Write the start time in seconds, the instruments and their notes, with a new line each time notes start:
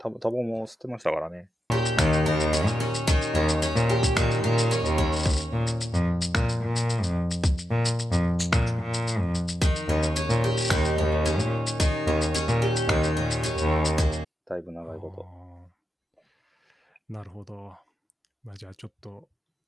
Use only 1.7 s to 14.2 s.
Already playing: twelve-string acoustic guitar D#3 C#4
1.72 twelve-string acoustic guitar G4
1.85 shaker
1.99 cello D#2, twelve-string acoustic guitar D#3, finger snap, kick, shaker
2.13 shaker
2.26 cello D#2, twelve-string acoustic guitar A#4
2.40 shaker
2.53 twelve-string acoustic guitar C#4, shaker
2.66 cello A#2, shaker
2.80 twelve-string acoustic guitar C#4
2.94 shaker
3.07 twelve-string acoustic guitar D#3, kick, shaker
3.22 shaker
3.35 cello D#2, twelve-string acoustic guitar C#4
3.49 shaker
3.62 twelve-string acoustic guitar C#4, shaker
3.76 cello A#2, shaker
3.89 twelve-string acoustic guitar G4
4.03 kick, shaker
4.16 cello A#2, twelve-string acoustic guitar D#3, finger snap, kick, shaker
4.31 shaker
4.44 cello A#2, twelve-string acoustic guitar A#4
4.58 shaker
4.71 twelve-string acoustic guitar C#4, shaker
4.85 cello D#2, shaker
4.98 twelve-string acoustic guitar C#4, kick
5.13 shaker
5.16 shaker
5.19 shaker
5.23 kick, shaker
5.26 shaker
5.29 shaker
5.33 shaker
5.36 shaker
5.40 shaker
5.53 cello A#2
5.67 shaker
5.81 shaker
5.94 cello F2, shaker
6.21 shaker
6.35 cello A#2, finger snap, kick, shaker
6.49 shaker
6.62 cello A#2
6.76 shaker
6.90 shaker
7.02 cello F2, shaker
7.31 shaker
7.44 kick, shaker
7.58 shaker
7.71 cello A#2
7.85 shaker
7.99 shaker
8.11 cello F2, shaker
8.40 shaker
8.52 cello A#2, finger snap, kick, shaker
8.67 shaker
8.80 cello A#2
8.94 shaker
9.07 shaker
9.20 cello F2
9.35 shaker
9.48 shaker
9.62 twelve-string acoustic guitar D#3, kick, shaker
9.76 shaker
9.89 cello D#2, twelve-string acoustic guitar C#4
10.03 shaker
10.16 twelve-string acoustic guitar C#4, shaker
10.30 cello A#2, shaker
10.44 twelve-string acoustic guitar G4
10.57 shaker
10.60 shaker
10.64 shaker
10.67 cello D#2, twelve-string acoustic guitar D#3, finger snap, kick, shaker
10.71 shaker
10.74 shaker
10.81 shaker
10.85 shaker
10.98 cello D#2, twelve-string acoustic guitar C#4
11.26 twelve-string acoustic guitar C#4, shaker
11.39 cello A#2, shaker
11.67 shaker
11.80 twelve-string acoustic guitar D#3, kick, shaker
12.07 cello D#2, twelve-string acoustic guitar C#4
12.22 shaker
12.34 twelve-string acoustic guitar C#4, shaker
12.48 cello A#2, shaker
12.62 twelve-string acoustic guitar G4
12.76 shaker
12.89 cello D#2, twelve-string acoustic guitar D#3, finger snap, kick
13.03 shaker
13.16 cello A#2, twelve-string acoustic guitar C#4
13.31 shaker
13.43 twelve-string acoustic guitar C#4, shaker
13.57 cello D#2, shaker
13.85 shaker
13.98 twelve-string acoustic guitar A#2, kick, shaker
14.12 shaker